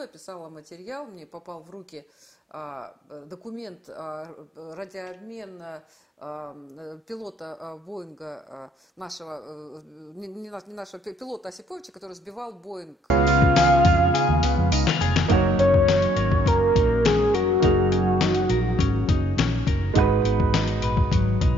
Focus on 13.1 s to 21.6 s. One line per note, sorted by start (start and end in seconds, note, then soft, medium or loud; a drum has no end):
13.10 13.81 C#2 loud
13.10 15.27 C#3 medium
13.10 15.30 C#3 medium
13.10 15.27 G#3 medium
13.10 14.42 B3 medium
13.10 15.26 B3 medium
13.10 15.27 B3 medium
13.10 15.26 C#4 medium
13.10 15.27 D#4 medium
13.10 13.27 F4 medium
13.10 15.27 F4 medium
13.10 13.56 G#4 medium
13.10 15.27 G#4 medium
13.10 15.28 C#5 medium
13.10 14.74 F5 loud
13.27 13.84 F4 medium
13.27 closed hi-hat medium
13.27 tambourine medium
13.42 kick medium
13.56 14.13 G#4 medium
13.56 snare loud
13.56 closed hi-hat loud
13.56 tambourine medium
13.85 14.08 F2 loud
13.85 14.72 F4 medium
13.85 kick medium
13.85 closed hi-hat medium
13.85 tambourine soft
14.14 15.00 G#4 medium
14.14 closed hi-hat loud
14.14 tambourine soft
14.29 14.40 D#2 medium
14.42 14.55 C#2 medium
14.42 15.37 B3 medium
14.42 closed hi-hat medium
14.42 tambourine soft
14.58 14.69 F2 medium
14.71 14.83 C#2 medium
14.71 14.87 D#4 medium
14.71 closed hi-hat medium
14.71 tambourine medium
14.87 15.30 F4 medium
14.87 snare medium
15.00 15.24 F1 medium
15.00 15.36 G#4 medium
15.00 closed hi-hat medium
15.00 tambourine soft
15.16 snare loud
15.28 15.53 F#1 medium
15.28 17.63 F#3 medium
15.28 17.58 A#3 medium
15.28 17.59 D#4 medium
15.28 17.60 F#4 medium
15.28 16.15 A#4 medium
15.28 kick medium
15.28 closed hi-hat medium
15.33 17.61 C#5 medium
15.58 16.05 F#1 loud
15.58 16.45 C#4 medium
15.58 16.49 C#5 loud
15.58 closed hi-hat medium
15.74 kick medium
15.88 16.76 D#4 medium
15.88 snare loud
15.88 closed hi-hat medium
16.02 closed hi-hat medium
16.16 16.46 G#1 medium
16.16 17.33 A#4 medium
16.16 closed hi-hat medium
16.32 kick medium
16.46 16.69 F#1 medium
16.46 17.04 C#4 medium
16.46 17.07 A#4 loud
16.46 kick medium
16.46 closed hi-hat medium
16.76 17.33 A#1 medium
16.76 18.21 D#4 soft
16.76 kick medium
16.76 closed hi-hat medium
17.05 17.91 C#4 medium
17.05 17.36 G#4 medium
17.05 snare loud
17.05 closed hi-hat medium
17.33 17.57 F1 medium
17.33 19.09 F#4 medium
17.33 17.63 A#4 medium
17.33 closed hi-hat medium
17.60 18.46 F#1 medium
17.60 20.00 F#3 medium
17.60 19.90 A#3 medium
17.60 19.91 D#4 medium
17.60 19.92 F#4 medium
17.60 kick medium
17.60 closed hi-hat medium
17.64 19.93 G#4 medium
17.64 18.49 A#4 medium
17.92 18.77 C#4 medium
17.92 closed hi-hat medium
18.21 19.09 D#4 medium
18.21 snare loud
18.21 closed hi-hat medium
18.35 closed hi-hat medium
18.50 18.73 A#1 medium
18.50 19.66 A#4 medium
18.50 closed hi-hat medium
18.79 19.02 G#1 loud
18.79 19.37 C#4 medium
18.79 kick medium
18.79 closed hi-hat medium
19.09 19.32 F#1 medium
19.09 20.25 D#4 medium
19.09 kick medium
19.09 closed hi-hat medium
19.37 19.61 A#1 medium
19.37 20.02 C#4 medium
19.37 snare medium
19.37 closed hi-hat medium
19.67 19.90 F#1 medium
19.67 20.02 A#4 medium
19.67 kick medium
19.67 closed hi-hat medium
19.94 20.19 G#1 medium
19.94 21.57 G#2 medium
19.94 21.57 G#3 medium
19.94 21.57 D#4 medium
19.94 21.57 F#4 medium
19.94 kick medium
19.94 closed hi-hat medium
19.98 20.82 B4 medium
19.98 21.57 B4 medium
20.24 20.82 G#1 medium
20.24 21.57 B3 medium
20.24 closed hi-hat medium
20.40 kick medium
20.54 21.42 D#4 medium
20.54 snare loud
20.54 closed hi-hat medium
20.68 closed hi-hat soft
20.82 21.06 A#1 medium
20.82 21.57 B4 medium
20.82 closed hi-hat medium
20.97 kick medium
21.11 21.35 G#1 medium
21.11 21.57 F#3 medium
21.11 kick medium
21.11 closed hi-hat medium
21.41 21.57 B1 medium
21.41 21.57 D#4 medium
21.41 kick medium
21.41 closed hi-hat medium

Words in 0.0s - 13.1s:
я писала материал, мне попал в руки а, документ а, радиообмена а, пилота Боинга нашего, не, не нашего пилота Осиповича, который сбивал Боинг